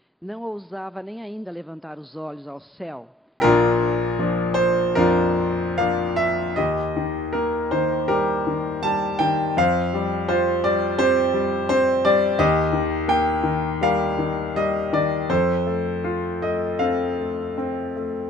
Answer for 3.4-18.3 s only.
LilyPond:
<<
  \new Staff \with { instrumentName = "Grand piano" } { \time 4/4 \key bes \lydian \tempo 4 = 81 << { bes'4 r8 c''8 bes'4 f''8 e''8 | \key ees \lydian ees''4 bes'8 c''8 bes'4 a''8 g''8 | f''4 c''8 d''8 c''4 c''8 d''8 | ees''4 g''4 f''4 ees''8 d''8 |
c''4. ees''8 f''4. r8 | } \\ { <d' f'>2 <d' f'>2 | g'2 g'2 | c''2 g'2 | g'2 bes'2 |
a'2 a'2 | } >> }
  \new Staff \with { instrumentName = "Grand piano" } { \clef bass \time 4/4 \key bes \lydian <bes,, bes,>4 <f bes d'>4 f,4 <f bes d'>4 | \key ees \lydian ees,8 ees8 bes8 ees8 g8 ees8 g8 ees8 | f,8 g8 f'8 g8 c'8 g8 c'8 g8 | ees,8 ees8 bes8 ees8 g8 ees8 g8 ees8 |
f,8 a8 f'8 a8 c'8 a8 c'8 a8 | }
>>